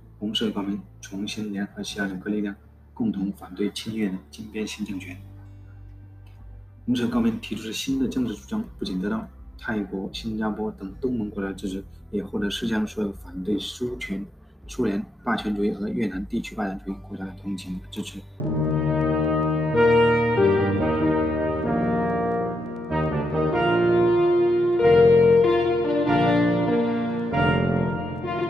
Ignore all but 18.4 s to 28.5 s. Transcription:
18.44 D#2 D#3 D#4
19.73 A#2 A#3 A#4
20.37 G2 G3 G4
20.58 G2 G3 G4
20.78 D#2 D#3 D#4
21.00 D#2 D#3 D#4
21.63 A#1 A#2 A#3
22.90 D#2 D#3 D#4
23.11 D2 D3 D4
23.32 D#2 D#3 D#4
23.53 A#1 D3 A#3 F4 A#4 F5
24.80 F1 D3 A#3 A#4 F5
25.44 F4
25.65 F4
25.85 D4
26.05 A#1 D3 A#3 D4 A#4 F5
26.68 A#3
27.30 F1 D3 A#3 A#4 F5
28.23 F4
28.39 F4

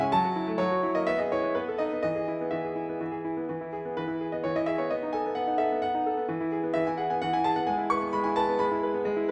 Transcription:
Already playing: C#3
0.01 C#4 G#5
0.12 F#3 A5
0.25 F#4
0.36 E4
0.47 A3
0.58 F#3 C#5
0.71 F#4
0.83 E4
0.95 A#3 D#5
1.07 B3 E5
1.19 G#4 D#5
1.32 E4 C#5
1.43 B3
1.55 B3 B4
1.68 A4
1.78 D#4 D#5
1.92 B3
2.03 E3 D#5
2.15 G#4
2.28 E4
2.41 B3
2.51 E3 E5
2.65 G#4
2.76 E4
2.89 B3
3.01 E3
3.12 G#4
3.25 E4
3.37 B3
3.49 E3
3.61 E4
3.73 G#4
3.85 B3
3.97 E3 B4
4.08 E4
4.20 G#4
4.32 B3 D#5
4.44 E3 C#5
4.55 E4 D#5
4.66 G#4 E5
4.78 B3 C#5
4.90 B3 D#5
5.03 D#4
5.13 A4 G#5
5.26 B3
5.35 B3 F#5
5.47 D#4
5.58 A4 E5
5.72 B3
5.82 B3 F#5
5.95 D#4
6.06 A4
6.17 B3
6.28 E3
6.41 E4
6.52 G#4
6.63 B3
6.74 E3 E5
6.87 E4 G#5
6.98 G#4 F#5
7.10 B3 G#5
7.22 E3 F#5
7.33 E4 G#5
7.44 G#4 A5
7.56 B3 F#5
7.67 G#3 G#5
7.78 E4
7.90 B4 C#6
8.02 B3
8.13 G#3 B5
8.24 E4 G#5
8.36 B4 A5
8.49 B3
8.59 G#3 B5
8.72 E4
8.83 B4
8.94 B3
9.05 G#3
9.17 E4

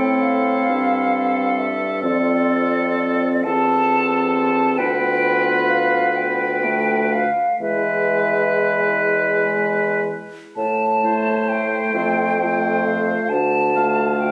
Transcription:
Already playing: A2 C4 E4 A4 G5
0.22 F5
0.69 G2
1.57 E5
2.02 F2 C4 F4 A4 D5
3.44 E2 C4 F4 A4 A5
4.34 A5
4.78 D2 B3 F4 B4 G5
5.68 F5
6.16 G5
6.63 A3
7.13 F5
7.60 E2 G#3 E4 B4 E5
10.56 A2 A5
11.03 A3 E4 C5
11.48 G5
11.94 F2 A3 F4 C5
12.40 A3 F4 C5
12.85 F5
13.29 D2 A5
13.75 A3 F4 F5
14.19 G5

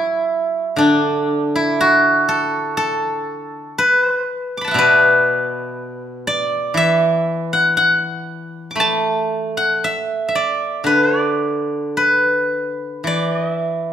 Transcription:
Already playing: F#3 E4 F#4 A4
0.76 D3 D4
1.56 E4
1.81 F#4
2.29 A4
2.77 A4
3.78 B4
4.57 B5 D6
4.64 F#5 A5
4.71 B2 E5
4.75 B4 D5
6.27 D5
6.74 E3 E5
7.53 F#5
7.77 F#5
8.71 D6
8.76 A3 B5
8.80 A5
9.57 F#5
9.84 E5
10.29 E5
10.35 D5
10.84 D3 B4
11.19 D5
11.97 B4
13.04 E3 D5
13.36 D#5
13.53 E5

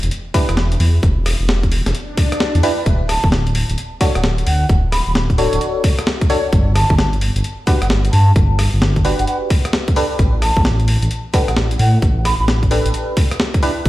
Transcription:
0.03 E1, closed hi-hat
0.11 closed hi-hat
0.34 D4 E4 G4 B4, kick, open hi-hat
0.49 E1, cross-stick, closed hi-hat
0.57 snare
0.72 closed hi-hat
0.80 E2, open hi-hat
1.03 E1, kick, closed hi-hat
1.26 cross-stick, open hi-hat
1.41 E1
1.49 snare
1.63 kick, closed hi-hat
1.72 open hi-hat
1.86 E1, snare, closed hi-hat
1.95 closed hi-hat, swell
2.17 kick, open hi-hat
2.32 cross-stick, closed hi-hat
2.40 snare
2.55 E2, closed hi-hat
2.63 D4 E4 G4 B4, open hi-hat
2.86 D1, kick, closed hi-hat
3.09 A5, cross-stick, open hi-hat
3.24 D1, kick
3.32 snare
3.47 closed hi-hat
3.55 open hi-hat
3.70 D1, closed hi-hat
3.78 closed hi-hat
4.01 D4 F#4 A4 C#5 F#5, kick, open hi-hat
4.15 D1 F#5, cross-stick, closed hi-hat
4.24 snare
4.38 closed hi-hat
4.46 D2 F#5, open hi-hat
4.69 D1, kick, closed hi-hat
4.92 B5, cross-stick, open hi-hat
5.07 D1 B5
5.15 snare
5.30 kick, closed hi-hat
5.38 D4 F#4 A4 C#5, open hi-hat
5.53 D1, closed hi-hat
5.61 closed hi-hat
5.84 kick, open hi-hat
5.99 cross-stick, closed hi-hat
6.07 snare
6.21 kick, closed hi-hat
6.30 D4 F#4 A4 C#5, open hi-hat
6.53 G1, kick, closed hi-hat
6.75 A5, cross-stick, open hi-hat
6.90 G1, kick
6.98 snare
7.13 closed hi-hat
7.21 open hi-hat
7.36 G1, closed hi-hat
7.44 closed hi-hat
7.67 D4 F#4 G4 B4 F#5, kick, open hi-hat
7.82 G1 F#5, cross-stick, closed hi-hat
7.90 snare
8.05 closed hi-hat
8.13 G2 A5, open hi-hat
8.36 G1, kick, closed hi-hat
8.59 cross-stick, open hi-hat
8.73 G1
8.82 snare
8.96 kick, closed hi-hat
9.05 D4 F#4 G4 B4, open hi-hat
9.19 G1 F#5, closed hi-hat
9.27 F#5, closed hi-hat
9.50 kick, open hi-hat
9.65 cross-stick, closed hi-hat
9.73 snare
9.88 kick, closed hi-hat
9.96 D4 G4 A4 B4, open hi-hat
10.19 A1, kick, closed hi-hat
10.42 A5, cross-stick, open hi-hat
10.57 A1, kick
10.65 snare
10.80 closed hi-hat
10.88 open hi-hat
11.02 A1, closed hi-hat
11.11 closed hi-hat
11.34 D4 G4 A4 B4 F#5, kick, open hi-hat
11.48 A1 F#5, cross-stick, closed hi-hat
11.57 snare
11.71 closed hi-hat
11.79 A2 F#5, open hi-hat
12.02 A1, kick, closed hi-hat
12.25 B5, cross-stick, open hi-hat
12.40 A1 B5
12.48 snare
12.63 kick, closed hi-hat
12.71 D4 G4 A4 B4, open hi-hat
12.86 A1, closed hi-hat
12.94 closed hi-hat
13.17 kick, open hi-hat
13.31 cross-stick, closed hi-hat
13.40 snare
13.54 kick, closed hi-hat
13.63 D4 E4 G4 B4, open hi-hat

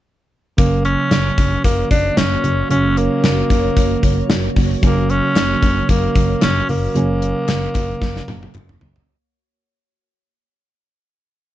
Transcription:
0.57 F#1 C#3 F#3 A#3 C#4 F#4 C#5, kick, closed hi-hat
0.85 C#4, closed hi-hat
1.11 F#1, snare, closed hi-hat
1.38 F#1, kick, closed hi-hat
1.64 F#1 A#3, kick, closed hi-hat
1.91 F#1 D4, kick, closed hi-hat
2.17 F#1 C#4, snare, closed hi-hat
2.44 F#1, closed hi-hat
2.69 F#1 C#3 F#3 A#3 C#4, closed hi-hat
2.97 A#3, closed hi-hat
3.24 F#1, snare, closed hi-hat
3.50 F#1, kick, closed hi-hat
3.77 F#1, kick, closed hi-hat
4.03 F#1, kick, closed hi-hat
4.29 F#1, snare, closed hi-hat
4.56 F#1, kick, open hi-hat
4.81 F#1 C#3 F#3 A#3 C#4, kick, closed hi-hat
5.09 C#4, closed hi-hat
5.36 F#1, snare, clap, closed hi-hat
5.62 F#1, kick, closed hi-hat
5.89 F#1 A#3, kick, closed hi-hat
6.15 F#1, kick, closed hi-hat
6.42 F#1 C#4, snare, clap, closed hi-hat
6.69 F#1 A#3, open hi-hat
6.94 F#1 C#3 F#3 A#3 C#4, closed hi-hat
7.22 closed hi-hat
7.48 F#1, snare, clap, closed hi-hat
7.75 F#1, kick, clap, closed hi-hat
8.02 F#1, kick, snare
8.16 snare
8.28 F#1, high tom
8.43 high tom
8.55 F#1, clap, mid tom
8.69 mid tom
8.81 F#1, floor tom
8.96 floor tom

